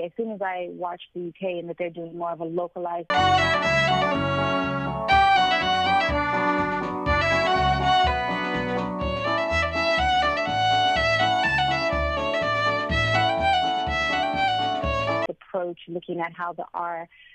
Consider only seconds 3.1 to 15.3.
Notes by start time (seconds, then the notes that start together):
Already playing: D3 F#3
3.14 F#1 F#4 F#5
3.37 F#3 A3 C#4 E4 E5
3.42 F#4
3.53 D4 D5
3.63 C#2 E4 E5
3.87 F#3 A3 C#4 F#4 F#5
3.91 F#4
4.00 D4 D5
4.11 C#4 C#5
4.15 F#1
4.37 F#3 A3 C#4 F#4
4.63 C#2
4.86 F#3 A3 C#4 F#4
5.09 B1 G4 G5, kick
5.35 F#3 B3 D4 F#4 F#5, snare
5.49 E4 E5, snare
5.59 F#2 F#4 F#5, snare
5.72 snare
5.84 F#3 B3 D4 F#4 G4 G5, snare
6.00 E4 E5
6.09 B1 D4 D5, kick
6.33 F#3 B3 D4 F#4, snare
6.46 snare
6.57 G1, snare
6.70 snare
6.81 F#3 B3 D4 F#4, snare
7.06 F#1 D4 D5, kick
7.21 E4 E5
7.30 F#3 A3 C#4 F#4, snare
7.45 F#4 F#5, snare
7.55 C#2, snare
7.70 snare
7.79 F#3 A3 C#4 F#4 F#5, snare
8.04 B1 B3 B4, kick
8.28 F#3 B3 D4 F#4, snare
8.43 snare
8.54 B1, snare
8.67 snare
8.75 F#3 B3 D4 F#4, snare
9.01 A1 C#5, kick
9.15 snare
9.24 A3 C#4 E4 A4 D5, snare
9.38 E5
9.48 E2 E5, snare
9.62 D5
9.73 A3 C#4 E4 A4 E5, snare
9.89 snare
9.98 D2 F#5, kick
10.13 snare
10.22 A3 D4 F#4 A4 D5, snare
10.36 E5
10.45 A1 F#5, snare
10.70 A3 D4 F#4 A4, snare
10.85 snare
10.95 A1 E5, kick
11.09 snare
11.19 A3 C#4 E4 A4 F#5, snare
11.44 C#2 A5, snare
11.58 F#5
11.67 A3 C#4 E4 A4 E5, snare
11.81 snare
11.92 D2 D5, kick
12.16 A3 D4 F#4 A4 C#5, snare
12.34 E5
12.41 A1 D5, snare
12.55 snare
12.65 A3 D4 F#4 A4, snare
12.79 snare
12.89 A1 E5, kick
13.04 snare
13.13 A3 C#4 E4 A4 F#5, snare
13.29 G5
13.37 E2 G5, snare
13.53 F#5
13.62 A3 C#4 E4 A4, snare
13.77 snare
13.87 D2 E5, kick
14.01 snare
14.09 A3 D4 F#4 A4 F#5, snare
14.23 G5
14.33 A1 G5, snare
14.48 F#5
14.58 A3 D4 F#4 A4, snare
14.74 snare
14.83 A1 C#5, kick
14.99 snare
15.07 A3 C#4 E4 A4 D5, snare
15.22 E5